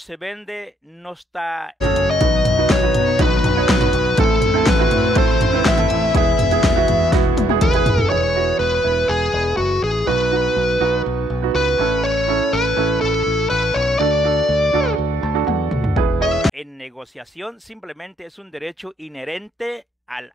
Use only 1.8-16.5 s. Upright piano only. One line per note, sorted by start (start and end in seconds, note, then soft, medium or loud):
1.80 1.83 C#4 medium
1.80 2.18 C#4 medium
1.80 1.84 F#4 medium
1.80 2.18 F#4 medium
1.80 2.23 G#4 medium
1.80 1.85 A4 medium
1.80 2.23 G#5 medium
1.85 2.19 A4 medium
2.20 2.91 B2 medium
2.20 2.55 D#4 medium
2.20 2.55 F#4 medium
2.20 2.56 B4 medium
2.57 2.81 D#4 medium
2.57 2.81 F#4 medium
2.57 2.82 B4 medium
2.82 3.17 D#4 medium
2.82 3.17 F#4 medium
2.82 3.18 B4 medium
3.19 3.53 D#4 medium
3.19 3.54 F#4 medium
3.19 3.54 B4 medium
3.56 3.79 D#4 medium
3.56 3.79 F#4 medium
3.56 3.80 C#5 medium
3.80 4.15 D#4 medium
3.80 4.15 F#4 medium
3.80 4.16 B4 medium
4.18 4.88 A2 medium
4.18 4.52 C4 medium
4.18 4.53 E4 medium
4.18 4.53 A4 medium
4.54 4.77 C4 medium
4.54 4.78 E4 medium
4.54 4.78 A4 medium
4.79 5.14 C4 medium
4.79 5.14 E4 medium
4.79 5.14 F#4 medium
5.15 5.50 C4 medium
5.15 5.50 E4 medium
5.15 5.51 A4 medium
5.53 5.75 C4 medium
5.53 5.76 E4 medium
5.53 5.77 B4 medium
5.77 6.11 C4 medium
5.77 6.12 E4 medium
5.77 6.12 A4 medium
6.14 6.84 E3 medium
6.14 6.49 B3 medium
6.14 6.49 E4 medium
6.14 6.49 G#4 medium
6.51 6.74 B3 medium
6.51 6.74 E4 medium
6.51 6.75 G#4 medium
6.75 7.10 B3 medium
6.75 7.10 E4 medium
6.75 7.11 F#4 medium
7.12 7.47 B3 medium
7.12 7.47 E4 medium
7.12 7.47 F#4 medium
7.49 7.72 B3 medium
7.49 7.72 E4 medium
7.49 7.73 G#4 medium
7.73 8.08 B3 medium
7.73 8.08 E4 medium
7.73 8.09 G#4 medium
8.10 8.80 E3 medium
8.10 8.33 B3 medium
8.10 8.33 E4 medium
8.10 8.34 G#4 medium
8.35 8.81 B3 medium
8.35 8.81 E4 medium
8.35 8.82 F#4 medium
8.83 9.75 B3 medium
8.83 9.76 E4 medium
8.83 9.76 B4 medium
10.06 10.77 B2 soft
10.06 10.30 B3 medium
10.06 10.30 D#4 soft
10.06 10.30 F#4 medium
10.31 10.77 B3 medium
10.31 10.77 D#4 medium
10.31 10.78 F#4 medium
10.80 11.37 B3 medium
10.80 11.38 D#4 medium
10.80 11.38 F#4 medium
11.42 11.79 B3 medium
11.42 11.79 D#4 medium
11.42 11.80 F#4 medium
11.78 12.49 A2 soft
11.78 12.24 C#4 medium
11.78 12.25 E4 medium
11.78 12.25 A4 medium
12.28 12.74 C#4 medium
12.28 12.74 E4 medium
12.28 12.74 A4 medium
12.76 13.68 C#4 medium
12.76 13.69 E4 medium
12.76 13.69 A4 medium
13.99 14.70 D3 medium
13.99 14.22 D4 medium
13.99 14.23 F#4 medium
13.99 14.23 A4 medium
14.24 14.70 D4 medium
14.24 14.70 F#4 medium
14.24 14.71 A4 medium
14.73 15.30 D4 medium
14.73 15.31 F#4 medium
14.73 15.31 A4 medium
15.22 15.45 A5 medium
15.34 15.92 D4 medium
15.34 15.92 F#4 medium
15.34 15.92 A4 medium
15.47 15.93 F#5 medium
15.96 16.50 E3 medium
15.96 16.19 E4 medium
15.96 16.20 G#4 medium
15.96 16.20 B4 medium
16.20 16.50 E4 medium
16.20 16.50 G#4 medium
16.20 16.50 C#5 medium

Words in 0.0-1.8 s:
se vende, no está